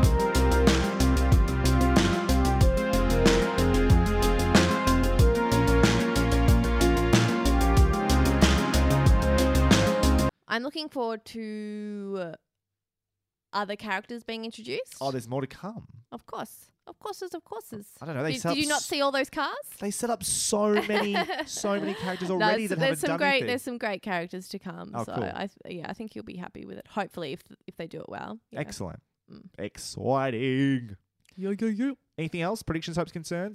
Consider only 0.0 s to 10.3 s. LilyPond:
<<
  \new Staff \with { instrumentName = "Analog polysynth" } { \time 4/4 \key f \minor \tempo 4 = 93 bes'2 r8 f'4 g'8 | c''8. bes'8. aes'8 aes'4 c''4 | bes'2 r8 f'4 g'8~ | g'4. r8 c''2 | }
  \new Staff \with { instrumentName = "Analog synth pad" } { \time 4/4 \key f \minor << { f'1~ | f'1~ | f'1~ | f'1 | } \\ { <g c'>1 | <aes c'>1 | <bes des'>1 | <des aes c' ees'>1 | } >> }
  \new Staff \with { instrumentName = "Synth arpeggio sound" } { \time 4/4 \key f \minor f16 g16 c'16 c'16 f16 g16 c'16 c'16 f16 g16 c'16 c'16 f16 g16 c'16 c'16 | f16 aes16 c'16 c'16 f16 aes16 c'16 c'16 f16 aes16 c'16 c'16 f16 aes16 c'16 c'16 | f16 bes16 des'16 des'16 f16 bes16 des'16 des'16 f16 bes16 des'16 des'16 f16 bes16 des'16 des'16 | f16 aes16 c'16 c'16 f16 aes16 c'16 c'16 f16 aes16 c'16 c'16 f16 aes16 c'16 c'16 | }
  \new Staff \with { instrumentName = "Analog synth bass" } { \clef bass \time 4/4 \key f \minor c,16 r16 c,16 c,16 c,16 r16 c,16 c,16 g,,16 c,16 c,16 c,16 g,,16 r16 c,16 c,16 | f,,16 r16 f,,16 f,,16 f,,16 r16 f,,16 f,,16 f,16 f,,16 f,,16 f,,16 f,16 r16 f,,16 f,,16 | bes,,16 r16 bes,,16 bes,,16 bes,,16 r16 bes,,16 bes,,16 bes,16 bes,,16 bes,,16 bes,,16 bes,16 r16 bes,,16 bes,,16 | des,16 r16 des,16 des,16 des,16 r16 des,16 des,16 aes,,16 des,16 des,16 des,16 aes,,16 r16 des,16 des,16 | }
  \new DrumStaff \with { instrumentName = "Drums" } \drummode { \time 4/4 <hh bd>16 hh16 hh16 hh16 <hh sn>16 hh16 hh16 hh16 <hh bd>16 hh16 hh16 hh16 <hh sn>16 hh16 hh16 hh16 | <hh bd>16 hh16 hh16 hh16 <hh sn>16 hh16 hh16 hh16 <hh bd>16 hh16 hh16 hh16 <hh sn>16 hh16 hh16 hh16 | <hh bd>16 hh16 hh16 hh16 <hh sn>16 hh16 hh16 hh16 <hh bd>16 hh16 hh16 hh16 <hh sn>16 hh16 hh16 hh16 | <hh bd>16 hh16 hh16 hh16 <hh sn>16 hh16 hh16 hh16 <hh bd>16 hh16 hh16 hh16 <hh sn>16 hh16 hh16 hh16 | }
>>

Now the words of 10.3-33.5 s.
I'm looking forward to uh, other characters being introduced. Oh, there's more to come. of course. Of course, there's of courses. I don't know, they Did, set did you not s- see all those cars? They set up so many, so many characters No, already it's- that there's haven't some done great anything. there's some great characters to come. Oh, so cool. I yeah, I think you'll be happy with it. Hopefully, if if they do it well. Yeah. Excellent, Mm. exciting. Yeah, yeah, yeah. Anything else? Predictions, hopes, concerns.